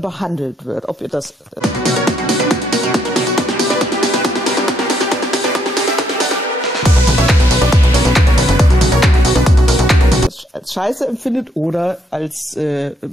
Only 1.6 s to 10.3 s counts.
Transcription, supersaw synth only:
\new Staff \with { instrumentName = "Supersaw synth" } { \time 4/4 \key b \minor \tempo 4 = 138 <b' d''>16 fis'16 fis'16 <ais' cis''>16 fis'16 fis'16 fis'16 <d' b'>16 fis'16 fis'16 <fis' ais'>16 fis'16 fis'16 <fis' ais'>16 fis'16 fis'16 | <b' d''>16 g'16 g'16 <b' d''>16 g'16 g'16 g'16 <g' b'>16 g'16 g'16 <g' ais'>16 g'16 g'16 <g' ais'>16 g'16 g'16 | <b' d''>16 g'16 g'16 <b' d''>16 g'16 g'16 g'16 <g' e''>16 g'16 g'16 <d'' fis''>16 g'16 r4 | <d'' fis''>16 b'16 b'16 <cis'' e''>16 b'16 b'16 b'16 <b' d''>16 b'16 b'16 <ais' cis''>16 b'16 b'16 <ais' cis''>16 b'16 b'16 |
<b' d''>16 fis'16 fis'16 <ais' cis''>16 fis'16 fis'16 fis'16 <d' b'>16 fis'16 fis'16 <fis' ais'>16 fis'16 fis'16 <fis' ais'>16 fis'16 fis'16 | }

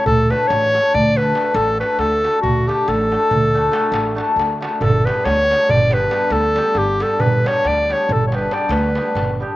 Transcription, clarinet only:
\new Staff \with { instrumentName = "Clarinet" } { \time 11/8 \key d \major \tempo 4 = 138 a'8 b'8 cis''4 d''8 b'4 a'8 b'8 a'4 | fis'8 g'8 a'1 r8 | a'8 b'8 cis''4 d''8 b'4 a'4 g'8 a'8 | b'8 cis''8 d''8 cis''8 a'16. cis''32 b'8 d''8 b'4. r8 | }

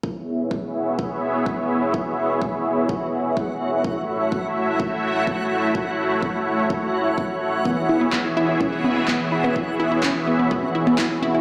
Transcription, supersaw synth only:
\new Staff \with { instrumentName = "Supersaw synth" } { \time 4/4 \key cis \minor \tempo 4 = 126 << { <b e' gis' e''>1~ | <b e' gis' e''>1 | <a e' fis' e''>1~ | <a e' fis' e''>1 |
<e b e' gis' e''>1~ | <e b e' gis' e''>1 | } \\ { cis''1~ | cis''1 | cis''1~ | cis''1~ |
cis''1~ | cis''1 | } >> }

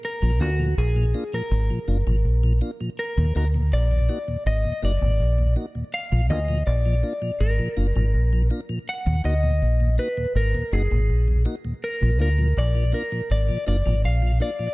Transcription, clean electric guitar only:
\new Staff \with { instrumentName = "Clean electric guitar" } { \time 4/4 \key ees \minor \tempo 4 = 81 bes'8 ges'8 aes'8. bes'4.~ bes'16 r8 | bes'8 bes'8 d''4 ees''8 d''4 r8 | f''8 ees''8 d''4 bes'4. r8 | ges''8 ees''4 ces''8 bes'8 aes'4 r8 |
bes'8 bes'8 d''8 bes'8 d''8 d''8 f''8 d''8 | }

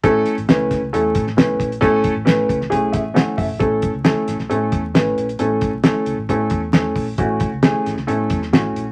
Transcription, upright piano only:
\new Staff \with { instrumentName = "Upright piano" } { \time 4/4 \key a \major \tempo 4 = 134 <a cis' e' a'>8 r8 <a cis' e' b'>8 r8 <a cis' e' a'>8 r8 <a cis' e' b'>8 r8 | <a cis' e' a'>8 r8 <a cis' e' b'>8 r8 <a cis' e' gis'>8 e''8 <a cis' e' a' fis''>8 e''8 | <a cis' e' a'>8 r8 <a cis' e' a'>8 r8 <a cis' e' a'>8 r8 <a cis' e' b'>8 r8 | <a cis' e' a'>8 r8 <a cis' e' a'>8 r8 <a cis' e' a'>8 r8 <a cis' e' a'>8 r8 |
<a cis' e' fis'>8 r8 <a cis' e' gis'>8 r8 <a cis' e' a'>8 r8 <a cis' e' fis'>8 r8 | }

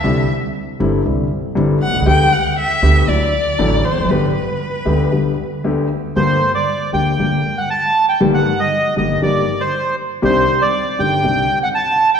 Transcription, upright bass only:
\new Staff \with { instrumentName = "Upright bass" } { \clef bass \time 4/4 \key g \major \tempo 4 = 118 c,16. r4 r32 g,,16. r32 c,16. r8 r32 g,,16. r16 b,,32 c,32 cis,32 | d,16. r4 r32 d,16. r32 d,16. r8 r32 a,,16. r16 e,,32 f,,32 fis,,32 | g,,16. r4 r32 d,16. r2 r32 | \key g \minor g,,16. r4 r32 d,16. r32 g,,16. r4. r32 |
g,,16. r4 r32 g,,16. r32 g,,16. r4. r32 | c,16. r4 r32 g,,16. r32 c,16. r4. r32 | }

